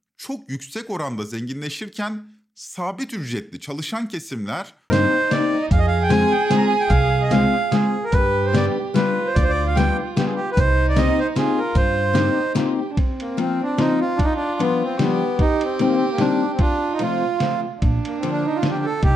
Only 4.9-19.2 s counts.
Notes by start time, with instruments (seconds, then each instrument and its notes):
Already playing: upright bass G2, violin D#4
4.91 steel-string acoustic guitar A#3 C4 D#4 G4, accordion C5, snare, closed hi-hat
5.31 steel-string acoustic guitar A#3 C4 D#4 G4, accordion D5, snare, closed hi-hat
5.62 accordion D#5
5.71 upright bass F2, violin G#4, accordion F5, kick, closed hi-hat
5.78 accordion D#5
5.87 accordion F5
6.02 accordion G5
6.09 steel-string acoustic guitar G#3 C4 F4 G#4, accordion G#5, snare, closed hi-hat
6.31 accordion G5
6.50 steel-string acoustic guitar G#3 C4 F4 G#4, accordion G#5, snare, closed hi-hat
6.57 accordion A#5
6.67 accordion G#5
6.80 accordion G5
6.89 upright bass C2, accordion F5, kick, closed hi-hat
7.22 accordion D#5
7.31 steel-string acoustic guitar G#3 C4 F4 G#4, accordion F5, snare, closed hi-hat
7.71 steel-string acoustic guitar G#3 C4 F4 G#4, accordion G#4, snare, closed hi-hat
8.04 accordion A#4
8.12 upright bass G2, violin G4, accordion B4, kick, closed hi-hat
8.45 accordion C5
8.53 steel-string acoustic guitar G3 B3 D4 G4, accordion D5, snare, closed hi-hat
8.94 steel-string acoustic guitar G3 B3 D4 G4, violin F4, accordion B4, snare, closed hi-hat
9.26 accordion C5
9.35 upright bass D2, accordion D5, kick, closed hi-hat
9.43 accordion C5
9.49 accordion D5
9.67 accordion F5
9.76 steel-string acoustic guitar G3 B3 D4 G4, accordion G5, snare, closed hi-hat
10.16 steel-string acoustic guitar G3 B3 D4 G4, accordion G4, snare, closed hi-hat
10.26 accordion G#4
10.35 accordion G4
10.50 violin F4, accordion B4
10.57 upright bass C2, violin D#4, accordion C5, kick, closed hi-hat
10.89 accordion D5
10.96 steel-string acoustic guitar A#3 C4 D#4 G4, accordion D#5, snare, closed hi-hat
11.19 accordion C5
11.35 steel-string acoustic guitar A#3 C4 D#4 G4, violin F4, accordion G#4, snare, closed hi-hat
11.58 accordion A#4
11.75 upright bass G2, accordion C5, kick, closed hi-hat
12.13 steel-string acoustic guitar A#3 C4 D#4 G4, violin D#4, snare, closed hi-hat
12.55 steel-string acoustic guitar A#3 C4 D#4 G4, violin F4, snare, closed hi-hat
12.78 violin G4
12.92 violin D4
12.97 violin C4, kick, ride
13.20 accordion A#3, ride
13.37 steel-string acoustic guitar F3 A#3 C4 F4, accordion C4, ride
13.63 accordion D4
13.78 steel-string acoustic guitar F3 A#3 C4 F4, accordion D#4, snare, ride
14.01 accordion F4
14.17 accordion D4, kick, ride
14.21 accordion D#4, violin F4
14.36 accordion D4
14.59 steel-string acoustic guitar F3 G3 B3 D4, accordion B3, ride
14.83 accordion C4
14.98 steel-string acoustic guitar F3 G3 B3 D4, accordion B3, violin G4, snare, ride
15.38 accordion D#4, violin G4, kick, ride
15.61 accordion C4, ride
15.79 steel-string acoustic guitar D#3 G3 A#3 C4, accordion C4, ride
15.88 accordion A#3
15.95 accordion C4
16.11 accordion A#3
16.18 steel-string acoustic guitar D#3 G3 A#3 C4, accordion D4, snare, ride
16.53 accordion C4
16.59 accordion D4, violin F4, kick, ride
16.94 accordion D#4
16.99 steel-string acoustic guitar C3 F3 A3 C4, accordion F4, ride
17.40 steel-string acoustic guitar C3 F3 A3 C4, snare, ride
17.81 upright bass A#1, violin D4, kick, ride
18.05 accordion A#3, ride
18.18 accordion C4
18.22 steel-string acoustic guitar D3 F3 A#3 D4, ride
18.31 accordion D4
18.46 accordion D#4
18.56 accordion F4
18.62 steel-string acoustic guitar D3 F3 A#3 D4, snare, ride
18.70 accordion G4
18.85 accordion A4
19.03 upright bass C2, violin D#4, accordion G4, kick, ride